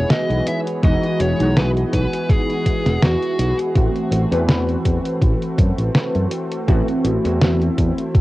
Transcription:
Already playing: synth keys E3 G#3 D#4 B4, analog synth pad E3 B3 F#4 G#4, lead electric guitar C#5
0.10 lead electric guitar D#5, snare, closed hi-hat
0.30 fingered electric bass B1, closed hi-hat
0.47 lead electric guitar E5, closed hi-hat
0.67 closed hi-hat
0.82 fingered electric bass E1, synth keys E3 G#3 D#4 F#4, lead electric guitar D#5, kick, closed hi-hat
1.03 closed hi-hat
1.20 fingered electric bass E1, lead electric guitar C#5, closed hi-hat
1.39 fingered electric bass B1, synth keys E3 G#3 D#4 F#4, closed hi-hat
1.57 lead electric guitar B4, snare, closed hi-hat
1.77 closed hi-hat
1.93 fingered electric bass B1, lead electric guitar B4, kick, closed hi-hat
2.13 closed hi-hat
2.29 lead electric guitar G#4, kick, closed hi-hat
2.50 closed hi-hat
2.66 kick, closed hi-hat
2.86 fingered electric bass E1, snare, closed hi-hat
3.03 fingered electric bass E2, lead electric guitar F#4, snare, closed hi-hat
3.23 closed hi-hat
3.39 fingered electric bass B1, closed hi-hat
3.59 closed hi-hat
3.75 fingered electric bass A1, synth keys E3 A3 C4 F#4, analog synth pad A3 C4, kick, closed hi-hat
3.96 closed hi-hat
4.11 fingered electric bass A1, closed hi-hat
4.31 fingered electric bass E2, synth keys E3 A3 C4 B4, closed hi-hat
4.49 snare, closed hi-hat
4.69 closed hi-hat
4.85 fingered electric bass E2, kick, closed hi-hat
5.05 closed hi-hat
5.21 fingered electric bass A1, kick, closed hi-hat
5.42 closed hi-hat
5.58 fingered electric bass F#2, kick, closed hi-hat
5.78 fingered electric bass A1, closed hi-hat
5.95 snare, closed hi-hat
6.15 fingered electric bass F#2, closed hi-hat
6.31 closed hi-hat
6.52 closed hi-hat
6.67 fingered electric bass A1, synth keys E3 A3 C4 F#4, analog synth pad E4, kick, closed hi-hat
6.88 closed hi-hat
7.04 fingered electric bass A1, closed hi-hat
7.23 fingered electric bass E2, synth keys E3 A3 C4 F#4, closed hi-hat
7.42 snare, closed hi-hat
7.62 closed hi-hat
7.78 fingered electric bass E2, kick, closed hi-hat
7.98 closed hi-hat
8.15 kick, closed hi-hat

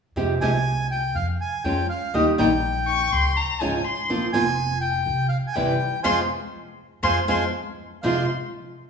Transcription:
0.16 upright bass F2, nylon-string guitar C3 F3 G#3 C4 G4
0.41 upright bass C2, nylon-string guitar C3 F3 G#3 C4 G4, bandoneon G#5
0.91 bandoneon G5
1.15 upright bass F2, bandoneon F5
1.41 bandoneon G#5
1.64 upright bass F2, nylon-string guitar F3 G#3 C#4 F4, bandoneon G5
1.89 bandoneon F5
2.14 upright bass D#2, nylon-string guitar D#3 G3 A#3 D#4 G4, bandoneon D#5
2.38 upright bass A#1, nylon-string guitar D#3 G3 A#3 D#4 G4, bandoneon G5
2.88 violin C#6
3.12 upright bass C#2, violin C6
3.37 violin A#5
3.61 upright bass G#1, nylon-string guitar C#3 F3 G#3 C#4 F4, violin G#5
3.85 violin C6
4.10 upright bass A#1, nylon-string guitar F3 A#3 C4 F4
4.33 upright bass F1, nylon-string guitar F3 A#3 C4 F4, bandoneon G#5
4.81 bandoneon G5
5.06 upright bass C2
5.29 bandoneon F5
5.47 bandoneon G#5
5.53 upright bass G1, nylon-string guitar C3 E3 G3 C4 E4, bandoneon G5
6.03 upright bass F2, nylon-string guitar F3 G#3 C4, bandoneon C5 F5 G#5, violin C6
7.03 upright bass F2, nylon-string guitar F3 G#3 C4, bandoneon C5 F5 G#5, violin C6
7.28 upright bass F2, nylon-string guitar F3 G#3 C4, bandoneon C5 F5 G#5, violin C6
8.03 upright bass F2, nylon-string guitar F2 C3 F3 G#3 C4 F4, bandoneon F5, violin C6

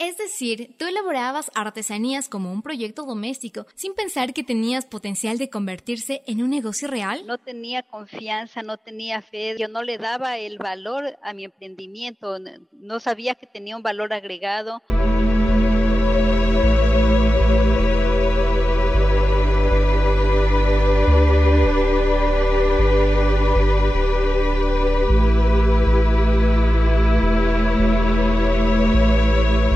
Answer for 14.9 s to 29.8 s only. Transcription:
Already playing: string section A3 E4 G4 B4
14.92 sub bass E1
14.99 string section C#5
15.48 sub bass E1
16.63 sub bass A1
17.40 sub bass A1
17.79 sub bass E1
18.94 sub bass G1, string section D4
19.71 sub bass G1
21.07 sub bass D2
21.63 sub bass D1
22.79 sub bass G1
23.55 sub bass G1
23.94 sub bass D1
25.09 sub bass A1, string section A3
25.19 string section E4
25.86 sub bass A1
27.22 sub bass E1
27.37 string section C#5
27.79 sub bass E1
28.94 sub bass A1
29.71 sub bass A1

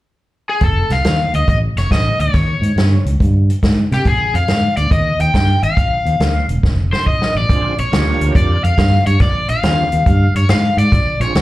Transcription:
0.49 overdriven electric guitar G#4
0.61 fingered electric bass F1, overdriven electric guitar A4, kick, closed hi-hat
0.90 fingered electric bass C2, overdriven electric guitar F5, snare, closed hi-hat
1.05 fingered electric bass D#2, snare, closed hi-hat
1.34 fingered electric bass D2, overdriven electric guitar D#5, closed hi-hat
1.48 fingered electric bass A1, overdriven electric guitar D#5, kick, closed hi-hat
1.76 fingered electric bass F1, overdriven electric guitar C#5, snare, closed hi-hat
1.91 fingered electric bass A1, overdriven electric guitar D#5, kick, snare, closed hi-hat
2.19 fingered electric bass D2, overdriven electric guitar C#5, closed hi-hat
2.34 fingered electric bass D#2, kick, snare, closed hi-hat
2.61 fingered electric bass G#2, closed hi-hat
2.76 fingered electric bass G2, snare, closed hi-hat
3.05 fingered electric bass C#2, closed hi-hat
3.20 fingered electric bass G2, kick, closed hi-hat
3.50 closed hi-hat
3.63 fingered electric bass G#2, kick, snare, closed hi-hat
3.91 fingered electric bass C3, overdriven electric guitar G4, snare, closed hi-hat
4.05 fingered electric bass A#1, overdriven electric guitar G#4, kick, snare, closed hi-hat
4.34 fingered electric bass F2, overdriven electric guitar F5, closed hi-hat
4.48 fingered electric bass G#2, snare, closed hi-hat
4.77 fingered electric bass D2, overdriven electric guitar D5, closed hi-hat
4.91 fingered electric bass D#2, overdriven electric guitar D#5, kick, closed hi-hat
5.20 fingered electric bass D#2, overdriven electric guitar G5, closed hi-hat
5.34 fingered electric bass G2, overdriven electric guitar G5, kick, snare, closed hi-hat
5.63 fingered electric bass G#1, overdriven electric guitar F5, closed hi-hat
5.77 fingered electric bass A#1, kick, closed hi-hat
6.05 fingered electric bass D#2, closed hi-hat
6.20 fingered electric bass D2, snare, closed hi-hat
6.48 fingered electric bass E1, closed hi-hat
6.63 fingered electric bass F1, kick, snare
6.93 overdriven electric guitar C5, snare
7.07 fingered electric bass A#1, overdriven electric guitar D#5, kick
7.22 snare
7.35 fingered electric bass A1, overdriven electric guitar D5
7.49 fingered electric bass A#1, tonewheel organ C4 D4 F4 G#4, kick, closed hi-hat
7.78 fingered electric bass A#1, overdriven electric guitar C#5, closed hi-hat
7.92 fingered electric bass D2, tonewheel organ A#3 D4 F4 G4, snare, closed hi-hat
8.21 fingered electric bass D2, closed hi-hat
8.35 fingered electric bass F2, overdriven electric guitar D5, kick, closed hi-hat
8.64 fingered electric bass F2, overdriven electric guitar F5, closed hi-hat
8.78 fingered electric bass G2, kick, snare, closed hi-hat
9.06 fingered electric bass G2, overdriven electric guitar C#5, closed hi-hat
9.20 fingered electric bass A#1, overdriven electric guitar D5, kick, snare, closed hi-hat
9.49 fingered electric bass A#1, overdriven electric guitar F5, closed hi-hat
9.63 fingered electric bass D#2, tonewheel organ C4 D4 F4 G#4, snare, closed hi-hat
9.92 fingered electric bass D#2, closed hi-hat
10.06 fingered electric bass G2, kick, closed hi-hat
10.35 fingered electric bass G2, overdriven electric guitar C#5, closed hi-hat
10.49 fingered electric bass G#2, overdriven electric guitar F5, snare, closed hi-hat
10.77 fingered electric bass G#2, overdriven electric guitar D5, closed hi-hat
10.92 fingered electric bass A#1, kick, snare, closed hi-hat
11.20 fingered electric bass A#1, tonewheel organ C4 D4 F4 G#4, overdriven electric guitar C#5, closed hi-hat
11.35 fingered electric bass D2, snare, closed hi-hat

